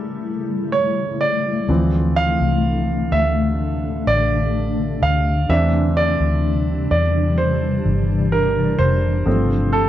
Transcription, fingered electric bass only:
1.69 D2
2.40 C2
3.12 D2
4.07 A1
5.02 D2
5.49 E2
6.20 D2
6.91 E2
7.85 G1
8.79 F1
9.26 G1

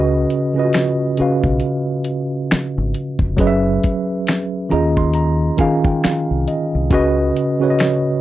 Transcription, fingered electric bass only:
Already playing: C#2
1.20 muted fingered electric bass stroke
1.45 B1
2.52 muted fingered electric bass stroke
2.78 G#1
3.20 F1
3.39 F#1
4.73 D#2
6.05 muted fingered electric bass stroke
6.31 C2
6.75 C2
6.92 C#2

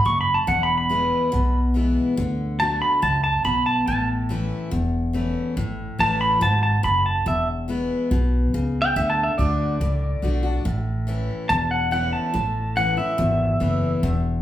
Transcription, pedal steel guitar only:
0.06 C#6
0.21 B5
0.34 A5
0.48 F#5
0.63 B5
0.78 B5
2.60 A5
2.82 B5
3.03 A5
3.24 A5
3.45 B5
3.66 A5
3.88 A5
6.00 A5
6.21 B5
6.42 A5
6.63 A5
6.84 B5
7.06 A5
7.28 E5
8.82 G5
8.97 E5
9.10 A5
9.23 E5
9.38 D5
11.49 A5
11.71 F#5
11.92 F#5
12.13 A5
12.77 F#5
12.98 E5

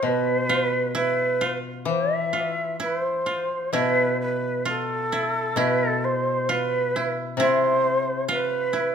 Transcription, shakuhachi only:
0.04 B4
0.95 B4
1.87 C5
2.16 E5
2.82 B4
3.00 C5
3.75 B4
4.21 B4
4.68 A4
5.58 B4
5.87 A4
6.04 C5
6.49 B4
7.38 C5
8.30 B4

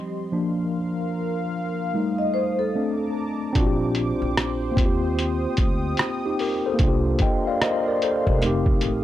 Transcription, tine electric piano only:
Already playing: F3 G3 C4
0.32 F3 A#3 D4
1.94 G3 A3 D#4
2.75 A3 C4 D4
3.53 C4 D4
3.58 F4 F#4
3.67 G4
4.72 A#3
4.76 C4
4.81 F4
4.86 G4
6.26 D#4 G4
6.40 G4 A#4
6.66 A4 C5
6.74 A#3
6.79 D4
6.83 F4
6.88 G4
7.22 D#5 G5
7.47 D5 F5
7.62 C5 D#5
7.88 A#4 D5
8.03 A4 C5
8.28 G4 A#4
8.39 A3 C4
8.44 D#4 G4

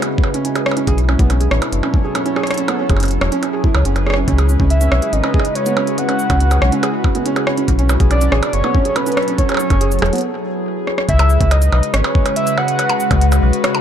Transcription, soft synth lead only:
4.70 E5
5.13 D#5
5.55 C#5
5.98 F#5
8.11 D5
8.46 D5
8.53 C#5
8.89 C#5
8.96 B4
9.38 C#5
11.09 E5
11.51 D#5
11.94 C#5
12.36 E5
12.58 F#5

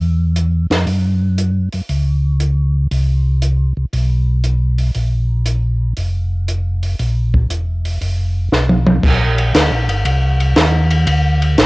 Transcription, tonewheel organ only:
Already playing: E2
0.70 F2
0.87 F#2
1.73 F#2
1.89 C#2
2.91 C2
3.77 C2
3.93 B1
4.95 A#1
5.97 F1
6.99 A#1
7.50 E1
8.01 F1
8.52 B1
9.03 A#1
9.54 D2
9.72 A#1
9.88 G1
10.05 C2
10.56 D#2
11.07 D2
11.58 A1

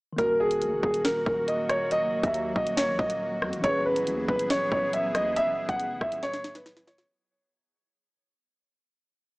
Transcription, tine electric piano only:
0.13 D#3 A#3
0.20 F#4 A#4
3.58 E3 C#4
3.66 G#4 B4

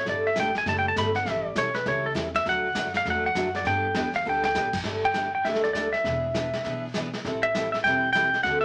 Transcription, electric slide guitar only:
0.09 D5
0.27 E5
0.40 G5
0.58 G#5
0.69 A5
0.79 G5
0.88 A5
0.98 B5
1.16 F#5
1.30 E5
1.46 D5
1.58 C#5
1.75 B4
1.88 C#5
2.06 A4
2.36 E5
2.49 F#5
2.97 F5
3.10 F#5
3.26 F#5
3.56 D5
3.67 G5
4.16 F5
4.29 G5
4.45 G5
5.05 G5
5.35 G5
5.45 E5
5.64 D5
5.73 D5
5.93 E5
7.43 E5
7.72 E5
7.84 G5
8.13 G5
8.43 F#5
8.61 E5

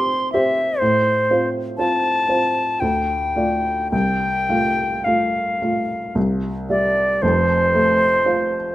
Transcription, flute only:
Already playing: C6
0.32 E5
0.79 C5
1.78 A5
2.80 G5
3.91 G5
5.04 F5
6.70 D5
7.22 C5

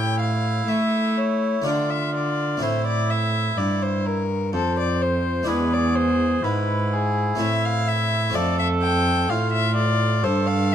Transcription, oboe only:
Already playing: E4
1.65 F4
2.62 E4
4.54 C5
5.48 G#4
6.43 E4
8.35 A4
9.30 F4
10.24 A4

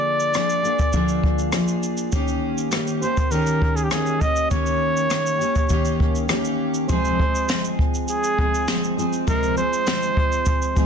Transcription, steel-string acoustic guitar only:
Already playing: D3 F3 A#3 D4 G#4
0.34 F3 A#3 D4 G#4
0.62 A#3 D4 G#4
0.93 D3 F3 A#3 D4 G#4
1.52 F3 A#3 D4 G#4
2.12 D#3 A#3 C#4 G4
2.71 D#3 A#3 C#4 G4
3.01 A#3 C#4 G4
3.30 D#3 A#3 C#4 G4
3.91 D#3 A#3 C#4 G4
4.20 A#3 C#4 G4
4.50 D#3 A#3 C#4 G4
5.10 D#3 A#3 C#4 G4
5.39 A#3 C#4 G4
5.69 D#3 A#3 C#4 G4
6.28 D#3 A#3 C#4 G4
6.88 F2 C3 F3 G#3 C4 G#4
7.19 F3 G#3 C4 G#4
7.48 F3 G#3 C4 G#4
8.38 F3 G#3 C4 G#4
8.68 F3 G#3 C4 G#4
8.97 F3 G#3 C4 G#4
9.27 F2 C3 F3 G#3 C4 G#4
9.56 F3 G#3 C4 G#4
9.86 F3 G#3
10.75 F3 G#3 C4 G#4

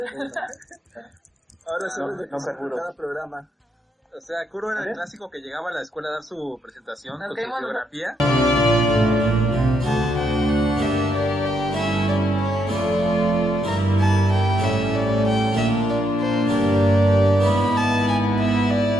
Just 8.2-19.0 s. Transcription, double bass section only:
8.24 C2
8.57 A#1
8.89 A1
9.22 A#1
9.54 C2
9.86 D2
10.81 G1
12.72 F1
13.67 G1
14.62 A1
15.57 A#1
16.52 G1
17.46 G#1

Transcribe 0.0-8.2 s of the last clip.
tiempo, no. Ahora se No, no carburo. cada programa. O sea, Kuro era el ¿Eh? clásico que llegaba a la escuela a dar su presentación su